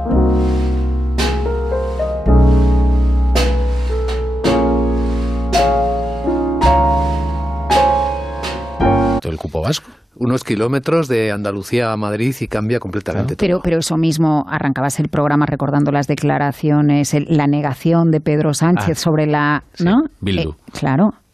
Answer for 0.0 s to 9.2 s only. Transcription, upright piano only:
Already playing: F4 G4 D#5 F5
0.05 A#3 C4
0.12 D#4 F#4
1.19 G#4
1.46 A#4
1.72 C5
1.99 D#5
2.27 A3 C#4 D#4 G#4
3.36 B4
3.89 A4
4.44 A#3 C#4 F4 G#4 C#5
4.49 F4 G#4
5.54 C#5 F5
5.59 G#4
6.24 C#4 D#4 F4
6.61 A#5
6.66 C#5 F5
7.70 G#5
7.75 C5 C#5
8.80 A#3 C#4 F4 A#4 G5
8.85 A#4 C#5

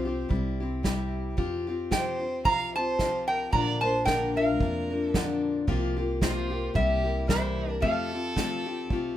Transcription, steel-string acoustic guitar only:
0.05 C4 F4 G4
0.29 G3 C4 E4 G4
0.60 C4 E4 G4
0.83 C3 G3 C4 E4 G4
1.37 F3 C4 F4 G4
1.67 C4 F4 G4
1.91 F3 C4 F4 G4
2.20 C4 F4 G4
2.45 F3 C4 F4 G4
2.75 C4 F4 G4
2.99 F3 C4 F4 G4
3.53 A#2 D3 F3 A#3 D4 A#4
3.82 F3 A#3 D4 A#4
4.06 A#2 D3 F3 A#3 D4 A#4
4.36 F3 A#3 D4 A#4
4.60 F3 A#3 D4 A#4
4.90 F3 A#3 D4 A#4
5.14 A#2 D3 F3 A#3 D4 A#4
5.67 C3 F3 A#3 F4 G4
5.97 A#3 F4 G4
6.21 C3 F3 A#3 F4 G4
6.50 A#3 F4 G4
6.74 G3 A#3 E4 G4
7.04 G3 A#3 E4 G4
7.27 C3 E3 G3 A#3 E4 G4
7.80 F3 A3 C4 F4 G4
8.12 C4 F4 G4
8.36 F3 A3 C4 F4 G4
8.66 C4 F4 G4
8.90 A3 C4 F4 G4

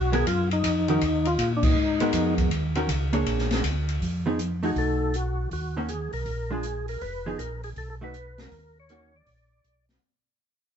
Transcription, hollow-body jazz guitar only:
0.12 G#3 B3 F#4 A#4
0.88 D#3 C#4 F#4 A#4
2.01 G#3 B3 F#4 A#4
2.76 D#3 C#4 F#4 A#4
3.13 A#3 D4 G#4 C#5
4.26 F3 B3 D#4 G#4
4.63 A3 D#4 F#4
5.77 D#3 A#3 C#4 F#4
6.51 G#3 D4 F4
7.26 F3 B3 D#4 G#4
8.01 A3 D#4 F#4
8.90 D#3 A#3 C#4 F#4

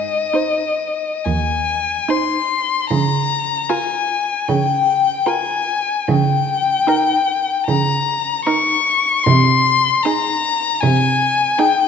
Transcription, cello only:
Already playing: G#2
1.26 D#2
2.91 C#3
4.49 C#3
6.08 C#3
7.68 C#3
9.27 C3
10.83 C3

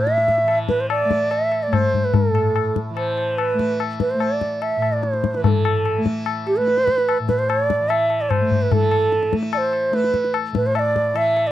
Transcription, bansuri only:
Already playing: E5
0.69 B4
0.80 C5
0.90 D5
1.31 E5
1.63 D5
1.73 C5
2.05 B4
2.15 A4
2.96 C5
3.38 B4
4.00 B4
4.11 C5
4.22 D5
4.62 E5
4.92 D5
5.03 C5
5.34 B4
5.44 A4 B4
6.47 G4
6.57 B4
7.28 B4
7.39 C5
7.49 C#5
7.64 D5
7.89 E5
8.21 D5
8.30 C5
8.62 B4
8.73 A4
9.54 C5 D5
9.95 B4
10.56 B4
10.66 C5
10.76 D5 E5
11.17 E5
11.47 D5

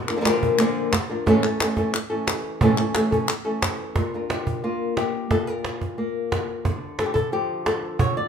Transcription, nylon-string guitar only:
0.09 F3 A#3 D4 A#4
0.16 D3 F3 A#3 D4 A#4
0.21 D3 F3 A#3 D4 A#4
0.25 A#2 D3 F3 A#3 D4 A#4
0.59 A#2 D3 F3 A#3 D4 A#4
0.93 muted nylon-string guitar stroke
1.10 F3 A#3 D4 A#4
1.26 A2 C#3 E3 A3 C#4 A4
1.43 E3 A3 C#4 A4
1.60 E3 A3 C#4 A4
1.77 E3 A3 C#4 A4
1.94 muted nylon-string guitar stroke
2.10 E3 A3 C#4 A4
2.61 A2 C#3 E3 A3 C#4 A4
2.78 E3 A3 C#4 A4
2.95 E3 A3 C#4 A4
3.11 E3 A3 C#4 A4
3.28 muted nylon-string guitar stroke
3.45 E3 A3 C#4 A4
3.96 A#2
4.14 D4 F4 A#4
4.32 G4
4.64 A#3 F4
4.97 G4
5.31 A#2 A4
5.47 A#4
5.98 A#3
6.65 D3
7.00 A4
7.06 G4
7.14 A4
7.32 F3 G4
7.66 A4
7.99 D3 C#5
8.17 D5

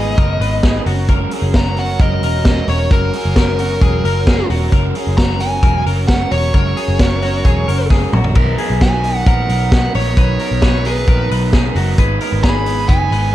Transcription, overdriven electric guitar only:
Already playing: G#3 B3 D#4 B4
0.18 G#2 D#3 G#3 B3 D#4 B4
0.41 G#3 B3 D#4 B4
0.63 G#3 B3 D#4 B4
0.85 C#4 F#4 A#4
1.09 F#3 G#3 C#4 F#4 A#4
1.31 C#4 F#4 A#4
1.54 G#3 C#4 F#4 A#4
1.76 C#4 F#4 A#4
2.00 F#3 G#3 C#4 F#4 A#4
2.22 C#4 F#4 A#4
2.46 G#3 C#4 F#4 A#4
2.68 C#4 F#4 A#4
2.91 F#3 G#3 C#4 F#4 A#4
3.13 C#4 F#4 A#4
3.36 G#3 C#4 F#4 A#4
3.59 C#4 F#4 A#4
3.81 F#3 G#3 C#4 F#4 A#4
4.04 C#4 F#4 A#4
4.26 G#3 C#4 F#4 A#4
4.50 C#4 F#4 A#4
4.72 F#3 G#3 C#4 F#4 A#4
4.95 C#4 F#4 A#4
5.17 G#3 C#4 F#4 A#4
5.39 C#4 F#4 A#4
5.62 F#3 G#3 C#4 F#4 A#4
5.85 C#4 F#4 A#4
6.07 G#3 C#4 F#4 A#4
6.31 C#4 F#4 A#4
6.54 F#3 G#3 C#4 F#4 A#4
6.77 C#4 F#4 A#4
7.00 G#3 C#4 F#4 A#4
7.23 C#4 F#4 A#4
7.45 F#3 G#3 C#4 F#4 A#4
7.67 C#4 F#4 A#4
7.90 G#3 C#4 F#4 A#4
8.12 C#4 F#4 A#4
8.35 B2 D#3 F#3 B3 D#4 A#4
8.58 F#3 B3 D#4 A#4
8.81 F#3 B3 D#4 A#4
9.03 F#3 B3 D#4 A#4
9.26 B2 D#3 F#3 B3 D#4 A#4
9.49 F#3 B3 D#4 A#4
9.71 F#3 B3 D#4 A#4
9.94 F#3 B3 D#4 A#4
10.17 B2 D#3 F#3 B3 D#4 A#4
10.40 F#3 B3 D#4 A#4
10.63 F#3 B3 D#4 A#4
10.86 F#3 B3 D#4 A#4
11.09 B2 D#3 F#3 B3 D#4 A#4
11.30 F#3 B3 D#4 A#4
11.54 F#3 B3 D#4 A#4
11.76 F#3 B3 D#4 A#4
11.99 G#2 D#3 G#3 B3 D#4 B4
12.22 G#3 B3 D#4 B4
12.44 G#3 B3 D#4 B4
12.66 G#3 B3 D#4 B4
12.89 G#2 D#3 G#3 B3 D#4 B4
13.11 G#3 B3 D#4 B4

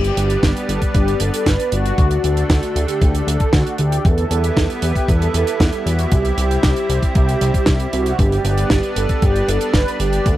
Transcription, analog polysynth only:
Already playing: G4
0.69 A4
0.95 G4
1.20 A4
1.46 B4
1.72 F#4
2.76 G4
3.27 A4
3.54 F#4
3.79 G4
4.05 A4
4.83 G4
5.09 A4
5.86 F#4
6.12 G4
7.16 G4
7.93 F#4
8.19 G4
8.97 A4
9.22 G4
9.48 A4
9.74 B4
10.00 G4
10.26 A4

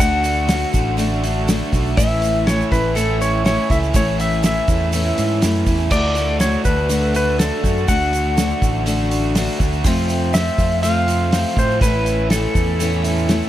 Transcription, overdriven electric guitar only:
0.00 D3 A3 D4 F#4
0.24 A3 D4 F#4
0.49 D3 A3 D4 F#4
0.98 D3 A3 D4 F#4
1.24 A3 D4 F#4
1.48 D3 A3 D4 F#4
1.73 A3 D4 F#4
1.97 A2 E3 A3 C#4 E4
2.22 A3 C#4 E4
2.46 E3 A3 C#4 E4
2.95 A2 E3 A3 C#4 E4
3.20 A3 C#4 E4
3.45 E3 A3 C#4 E4
3.70 A3 C#4 E4
3.94 A2 E3 A3 C#4 E4
4.18 A3 C#4 E4
4.43 E3 A3 C#4 E4
4.93 A2 E3 A3 C#4 E4
5.17 A3 C#4 E4
5.42 E3 A3 C#4 E4
5.66 A3 C#4 E4
5.90 D3 A3 D4 F#4
6.15 A3 D4 F#4
6.40 D3 A3 D4 F#4
6.89 D3 A3 D4 F#4
7.14 A3 D4 F#4
7.38 D3 A3 D4 F#4
7.62 A3 D4 F#4
7.86 D3 A3 D4 F#4
8.11 A3 D4 F#4
8.36 D3 A3 D4 F#4
8.85 D3 A3 D4 F#4
9.10 A3 D4 F#4
9.34 D3 A3 D4 F#4
9.59 A3 D4 F#4
9.84 F2 C3 F3 A3 C4 F4
10.08 F3 A3 C4 F4
10.33 F3 A3 C4 F4
10.82 F2 C3 F3 A3 C4 F4
11.07 F3 A3 C4 F4
11.31 F3 A3 C4 F4
11.55 F3 A3 C4 F4
11.80 A2 E3 A3 C#4 E4
12.05 A3 C#4 E4
12.30 E3 A3 C#4 E4
12.79 A2 E3 A3 C#4 E4
13.04 A3 C#4 E4
13.29 E3 A3 C#4 E4

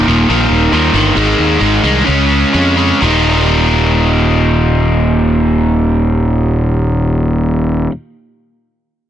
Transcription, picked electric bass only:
0.07 D#1
0.29 A#1
0.50 D#1
0.72 D#2
0.94 G1
1.16 G#1
1.39 D#2
1.61 G#1
1.83 C2
2.08 C#2
2.54 F2
3.02 D#1

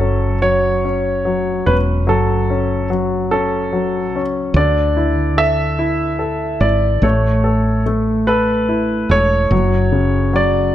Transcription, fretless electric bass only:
Already playing: F#1
1.67 E1
2.07 F#1
4.13 C#2
4.54 D2
6.60 G#1
7.02 A1
9.09 E1
9.51 F#1

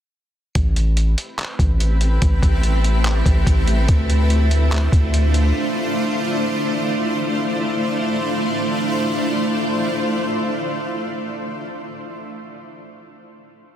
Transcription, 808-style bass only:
0.55 A1
1.59 A1
2.22 A1
2.43 A1
3.26 A1
3.47 A1
3.89 D2
4.92 D2

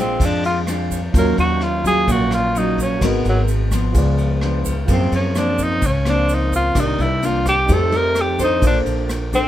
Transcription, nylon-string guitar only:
Already playing: A#2 G#3 D4 F4
0.21 F3
0.68 G#3 D4 F4
1.15 D#3 F#3 C#4 F4
1.84 F#3 C#4 F4
2.08 A#2
2.55 F#3 C#4 F4
3.02 G#3 B3 F#4 A#4
3.72 F3 B3
3.96 C#3
4.43 F3 B3 D4
4.89 F#2 F3 A#3 C4
5.35 F3 A#3 C4
5.83 C#3
6.06 F3 A#3 C4
6.76 C3 D#3 A#3 D4
7.22 D#3 A#3 D4
7.68 F3 A3 D#4 G4
7.92 A3 D#4 G4
8.39 D4 A4 C5
8.63 A#3
9.33 D4 A4 C5

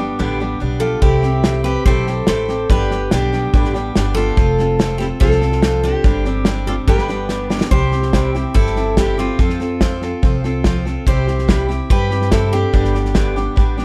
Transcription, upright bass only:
0.20 A1
0.61 B1
1.02 C2
1.86 B1
2.27 A1
2.70 G1
3.12 B1
3.54 A1
3.96 G1
4.38 F1
5.21 C2
6.04 G1
6.87 G1
7.71 C2
8.55 G1
9.39 F2
10.23 C2
11.07 C2
11.90 G2
12.74 G1
13.57 A1

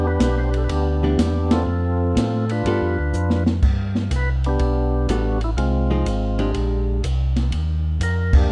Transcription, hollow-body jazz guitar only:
1.03 E3 B3 D4 G4
2.66 G3 B3 F4 A4
5.10 G3 B3 F#4 A4
5.90 F3 C4 D#4 G#4
6.39 G#3 D4 G4

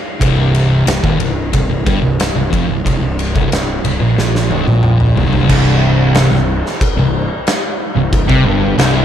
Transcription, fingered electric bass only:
0.21 C1
0.87 C1
1.04 D#1
1.20 C1
1.53 C1
1.69 C1
1.87 G1
2.02 C1
2.35 C1
2.53 F1
2.69 C1
2.86 C1
3.01 C1
3.36 C1
3.51 C1
3.84 C1
4.01 A#1
4.18 A#1
4.52 C1
4.67 A#1
5.16 C1
5.50 C1
6.31 C1
6.97 C1
7.96 C1
8.29 C2
8.45 G1
8.78 C1

